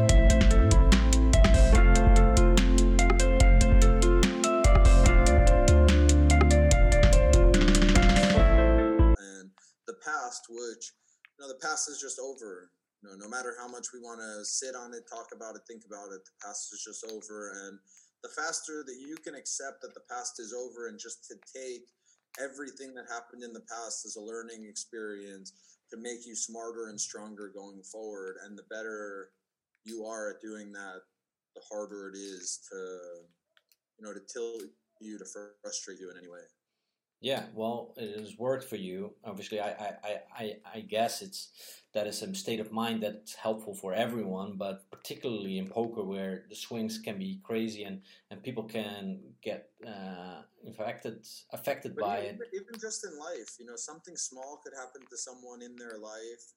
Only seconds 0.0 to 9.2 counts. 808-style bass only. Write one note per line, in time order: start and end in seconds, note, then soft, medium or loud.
0.09 0.29 A1 loud
0.30 0.40 A1 loud
0.41 0.63 A1 loud
0.62 0.71 A2 loud
0.71 1.31 A1 loud
1.33 1.44 A1 loud
1.44 1.54 A1 loud
1.54 1.74 A1 loud
1.75 2.05 F1 loud
2.06 2.29 F1 loud
2.27 2.36 A1 loud
2.37 3.36 F1 loud
3.40 3.60 F1 loud
3.61 3.71 F1 loud
3.72 4.21 F1 loud
4.64 4.75 F1 loud
4.75 4.85 F1 loud
4.85 5.05 F1 loud
5.06 5.28 D1 loud
5.27 5.37 D2 loud
5.37 5.60 D1 loud
5.58 5.67 C1 loud
5.68 6.67 D2 loud
6.71 6.91 D1 loud
6.92 7.02 D1 loud
7.03 7.25 D1 loud
7.24 7.33 D2 loud
7.33 7.93 D1 loud
7.95 8.15 D1 loud
8.37 8.77 A1 loud
8.99 9.15 A1 loud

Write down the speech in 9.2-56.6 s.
And the past, which, you know, the past is just over you know, no matter how much we want to sit on it, talk about it, think about it, the past is just over. And the faster that you can accept that the past is over and just to take everything that happened in the past as a learning experience to make you smarter and stronger going forward. And the better you are at doing that, the harder it is to, you know, to tilt you to frustrate you in any way. Yeah, well, it has worked for you. Obviously, I, I, I, I guess it's that is a state of mind that's helpful for everyone, but particularly in poker where the swings can be crazy and, and people can get uh, infected affected but by even, it. Even just in life, you know, something small could happen to someone in their life,